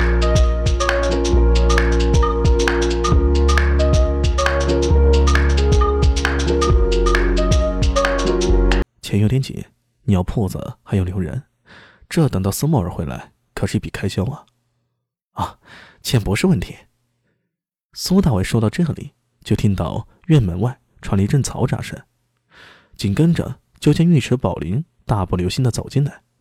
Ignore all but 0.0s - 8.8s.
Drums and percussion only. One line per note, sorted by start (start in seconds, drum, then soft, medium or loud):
0.00 finger snap loud
0.22 cabasa medium
0.35 kick loud
0.35 shaker medium
0.66 kick medium
0.66 cabasa medium
0.66 shaker soft
0.80 claves soft
0.80 shaker medium
0.89 finger snap loud
1.03 shaker soft
1.11 cabasa medium
1.25 shaker medium
1.55 cabasa medium
1.70 claves medium
1.70 shaker medium
1.78 finger snap loud
1.92 shaker soft
2.00 cabasa medium
2.14 kick loud
2.14 shaker medium
2.23 claves medium
2.45 kick loud
2.45 cabasa medium
2.45 shaker soft
2.59 shaker medium
2.68 finger snap loud
2.82 shaker soft
2.90 cabasa medium
3.04 claves medium
3.04 shaker medium
3.12 kick loud
3.35 cabasa medium
3.49 claves medium
3.49 shaker medium
3.58 finger snap loud
3.80 cabasa medium
3.93 kick loud
3.93 shaker medium
4.24 kick medium
4.24 cabasa medium
4.24 shaker soft
4.38 claves medium
4.38 shaker medium
4.46 finger snap loud
4.60 shaker soft
4.69 cabasa medium
4.82 shaker medium
5.13 cabasa medium
5.27 claves medium
5.27 shaker medium
5.35 finger snap loud
5.49 shaker soft
5.58 cabasa medium
5.72 kick loud
5.72 shaker medium
5.81 claves medium
6.03 kick loud
6.03 cabasa medium
6.03 shaker soft
6.17 shaker medium
6.25 finger snap loud
6.39 shaker soft
6.48 cabasa medium
6.62 claves medium
6.62 shaker medium
6.70 kick loud
6.92 cabasa medium
7.06 claves medium
7.06 shaker medium
7.15 finger snap loud
7.37 cabasa medium
7.51 kick loud
7.51 shaker medium
7.82 kick medium
7.82 cabasa medium
7.82 shaker soft
7.96 claves medium
7.96 shaker medium
8.05 finger snap loud
8.19 shaker soft
8.27 cabasa medium
8.41 shaker medium
8.72 finger snap medium
8.72 cabasa medium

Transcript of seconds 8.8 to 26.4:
钱有点紧，你要铺子还要留人，这等到苏沫儿回来可是一笔开销啊！啊，钱不是问题。苏大伟说到这里，就听到院门外传来一阵嘈杂声，紧跟着就见尉迟宝林大步流星的走进来，